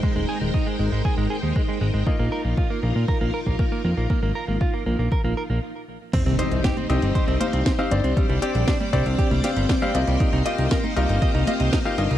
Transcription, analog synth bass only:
X:1
M:4/4
L:1/16
Q:1/4=118
K:Cm
V:1 name="Analog synth bass" clef=bass
z E,,, z E,,, z2 A,,, A,,, z A,,, z E,, z2 A,,, A,,, | z B,,, z B,,, z2 B,,, B,, z B,,, z B,,, z2 F,, B,,, | z A,,, z A,,, z2 B,,, B,,, z B,,, z B,,, z4 | z C,, z C,, z2 C,, G,,, z C,, z C,, z2 G,,, C,, |
z C,, z B,,, z2 C,, C,, z C,, z G,,, z2 C,, C,, | z C,, z C,, z2 C,, G,,, z C,, z C,, z2 G,,, C,, |]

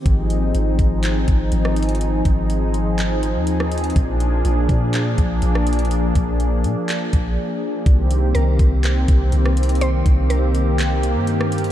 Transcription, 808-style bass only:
X:1
M:4/4
L:1/16
Q:1/4=123
K:Cm
V:1 name="808-style bass" clef=bass
A,,,4 A,,,2 A,,,4 A,,,2 A,,,4- | A,,,2 A,,,8- A,,, E,,4- E,, | B,,,4 B,,,2 B,,4 B,,,2 B,,,4- | B,,,2 B,,,4 B,, z3 B,,,2 z4 |
C,,4 C,,2 C,,4 C,,2 C,,4- | C,,2 C,,8- C,, G,,4- G,, |]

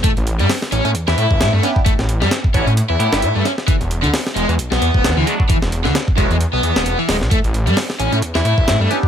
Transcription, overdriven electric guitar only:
X:1
M:4/4
L:1/16
Q:"Swing 16ths" 1/4=132
K:Amix
V:1 name="Overdriven electric guitar"
A, z2 G, z2 C C z E4 A, C z | A, z2 G, z2 C C z E4 A, C z | E, z2 D, z2 ^G, G, z B,4 E, G, z | E, z2 D, z2 ^G, G, z B,4 E, G, z |
A, z2 G, z2 C C z E4 A, C z |]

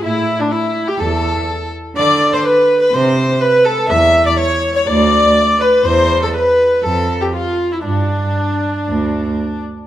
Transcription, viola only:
X:1
M:4/4
L:1/16
Q:1/4=123
K:Am
V:1 name="Viola"
E3 D E3 G A6 z2 | d3 c B3 B c4 B2 A2 | _f3 d _d3 d =d6 B2 | c3 A B4 A3 G F3 E |
D12- D2 z2 |]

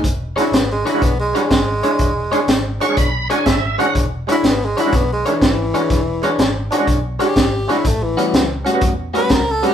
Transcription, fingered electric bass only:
X:1
M:4/4
L:1/8
Q:"Swing" 1/4=123
K:Emix
V:1 name="Fingered electric bass" clef=bass
E,,,2 G,,,2 B,,,2 G,,,2 | E,,,2 G,,,2 B,,,2 G,,,2 | E,,,2 G,,,2 B,,,2 G,,,2 | E,,,2 G,,,2 B,,,2 G,,,2 |
A,,,2 C,,2 E,,2 C,,2 |]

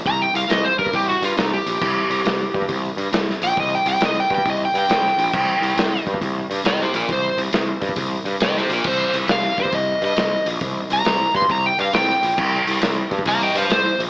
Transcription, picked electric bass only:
X:1
M:4/4
L:1/8
Q:"Swing" 1/4=136
K:Cm
V:1 name="Picked electric bass" clef=bass
C,, C,, C,, G,, C,, G,, C,, B,,, | C,, C,, C,, G,, C,, G,, C,, B,,, | C,, C,, C,, G,, C,, G,, C,, B,,, | C,, C,, C,, G,, C,, G,, C,, B,,, |
C,, C,, C,, G,, C,, G,, C,, B,,, | C,, C,, C,, G,, C,, G,, C,, B,,, | C,, C,, C,, G,, C,, G,, C,, B,,, | C,, C,, C,, G,, C,, G,, C,, B,,, |]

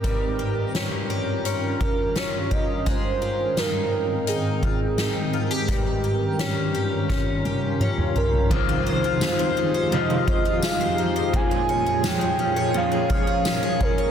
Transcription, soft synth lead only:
X:1
M:4/4
L:1/8
Q:1/4=85
K:Fm
V:1 name="Soft synth lead"
B3 z2 B d e | c2 B2 A4 | G6 z B | c4 e2 f2 |
a2 g2 f3 B |]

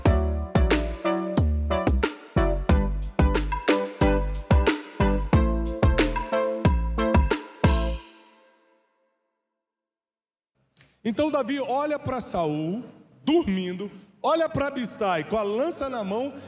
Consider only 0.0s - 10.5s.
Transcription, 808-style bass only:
X:1
M:4/4
L:1/16
Q:1/4=91
K:Am
V:1 name="808-style bass" clef=bass
D,,3 A,,,3 z2 D,,3 C,, z2 ^F,,,2 | G,,,3 G,,,3 z2 G,,,3 B,,, z2 G,,,2 | A,,,3 E,,,3 z2 A,,,3 G,,, z2 A,,,2 | z16 |]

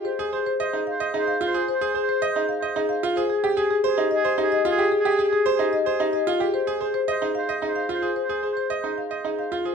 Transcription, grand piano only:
X:1
M:3/4
L:1/16
Q:1/4=111
K:Ab
V:1 name="Grand piano"
z A c z e E z e E z F A | z A c z e E z e E z F A | z G A z c E z c E z F G | z G A z c E z c E z F G |
z A c z e E z e E z F A | z A c z e E z e E z F A |]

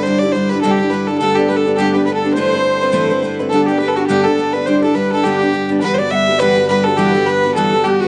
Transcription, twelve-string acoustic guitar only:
X:1
M:4/4
L:1/8
Q:"Swing" 1/4=208
K:Em
V:1 name="Twelve-string acoustic guitar"
[C,G,DEG] [DEG] [G,DEG] [DEG] [C,G,DEG] [DEG] [G,DEG] [DEG] | [G,,D,A,B,DG] [A,B,DG] [A,B,DG] [A,B,DG] [G,,D,A,B,DG] [A,B,DG] [A,B,DG] [A,B,DG] | [A,,E,A,CEB] [A,CEB] [A,CEB] [A,CEB] [A,,E,A,CEB] [A,CEB] [A,CEB] [A,CEB] | [G,,D,A,B,DG] [A,B,DG] [A,B,DG] [A,B,DG] [G,,D,A,B,DG] [B,DG] [A,B,DG] [A,B,DG] |
[C,G,DEG] [DEG] [G,DEG] [DEG] [G,,D,G,B,DG] [G,B,DG] [G,B,DG] [G,B,DG] | [E,G,B,FG] [B,FG] [G,B,FG] [B,FG] [E,G,B,FG] [B,FG] [G,B,FG] [B,FG] | [E,G,B,FG] [B,FG] [G,B,FG] [B,FG] [E,G,B,FG] [B,FG] [G,B,FG] [B,FG] |]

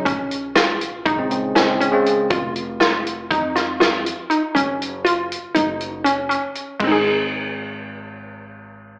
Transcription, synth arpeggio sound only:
X:1
M:9/8
L:1/8
Q:3/8=80
K:Abmix
V:1 name="Synth arpeggio sound"
D2 F2 E2 D D2 | F2 F2 E F F2 E | D2 F2 E2 D D2 | [A,CEA]8- [A,CEA] |]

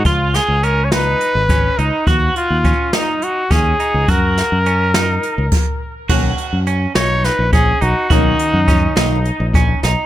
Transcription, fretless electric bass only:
X:1
M:7/8
L:1/16
Q:1/4=104
K:Cblyd
V:1 name="Fretless electric bass" clef=bass
D,,3 D,,6 A,,,3 D,, z | E,,2 z E,,2 z4 z E,,2 z D,, | G,,3 G,,6 D,, z4 | =B,,,2 z ^F,,3 B,,,3 ^A,,,3 B,,, z |
=B,,,2 z ^F,,3 B,,,3 ^A,,,3 B,,, z |]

